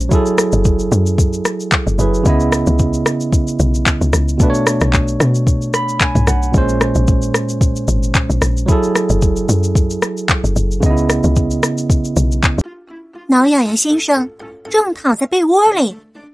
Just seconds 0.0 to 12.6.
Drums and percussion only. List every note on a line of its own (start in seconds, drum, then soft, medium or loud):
0.00 shaker medium
0.11 kick loud
0.11 shaker medium
0.26 shaker medium
0.38 cross-stick loud
0.38 shaker loud
0.52 shaker medium
0.65 kick medium
0.65 shaker medium
0.79 shaker medium
0.92 shaker loud
1.06 shaker medium
1.18 kick loud
1.18 shaker medium
1.33 shaker soft
1.45 cross-stick medium
1.45 shaker medium
1.60 shaker soft
1.72 kick medium
1.72 clap medium
1.72 shaker medium
1.87 shaker medium
1.99 shaker loud
2.14 shaker medium
2.26 kick loud
2.26 shaker medium
2.40 shaker medium
2.52 cross-stick loud
2.52 shaker loud
2.67 shaker medium
2.79 kick medium
2.79 shaker medium
2.94 shaker medium
3.06 cross-stick loud
3.06 shaker loud
3.21 shaker medium
3.33 kick loud
3.33 shaker medium
3.47 shaker medium
3.59 shaker medium
3.75 shaker soft
3.86 kick medium
3.86 clap medium
3.86 shaker medium
4.02 shaker medium
4.13 cross-stick medium
4.13 shaker medium
4.29 shaker medium
4.40 kick loud
4.40 shaker medium
4.54 shaker medium
4.67 cross-stick loud
4.67 shaker loud
4.81 cross-stick medium
4.81 shaker medium
4.93 kick medium
4.93 clap medium
4.93 shaker medium
5.08 shaker medium
5.20 cross-stick loud
5.20 shaker loud
5.35 shaker medium
5.47 kick loud
5.47 shaker medium
5.62 shaker soft
5.74 cross-stick medium
5.74 shaker medium
5.89 shaker medium
6.00 kick medium
6.00 clap loud
6.00 shaker medium
6.15 mid tom medium
6.15 shaker medium
6.27 cross-stick medium
6.27 shaker loud
6.43 shaker medium
6.54 kick loud
6.54 shaker medium
6.69 shaker medium
6.81 cross-stick loud
6.81 shaker loud
6.95 shaker medium
7.08 kick medium
7.08 shaker medium
7.22 shaker medium
7.34 cross-stick loud
7.34 shaker loud
7.49 shaker medium
7.61 kick loud
7.61 shaker medium
7.76 shaker soft
7.88 shaker medium
8.03 shaker medium
8.15 kick medium
8.15 clap medium
8.15 shaker medium
8.30 shaker medium
8.42 cross-stick medium
8.42 shaker medium
8.57 shaker medium
8.69 kick loud
8.69 shaker medium
8.83 shaker medium
8.95 cross-stick loud
8.95 shaker loud
9.09 shaker medium
9.22 kick medium
9.22 shaker medium
9.36 shaker medium
9.49 shaker loud
9.64 shaker medium
9.75 kick loud
9.75 shaker medium
9.90 shaker soft
10.02 cross-stick medium
10.02 shaker medium
10.17 shaker medium
10.29 kick medium
10.29 clap medium
10.29 shaker medium
10.45 shaker medium
10.56 shaker medium
10.71 shaker medium
10.83 kick loud
10.83 shaker medium
10.97 shaker medium
11.10 cross-stick loud
11.10 shaker medium
11.24 shaker medium
11.36 kick medium
11.36 shaker medium
11.51 shaker medium
11.63 cross-stick loud
11.63 shaker loud
11.78 shaker medium
11.90 kick loud
11.90 shaker medium
12.05 shaker medium
12.17 shaker medium
12.32 shaker medium
12.43 kick medium
12.43 clap medium
12.43 shaker medium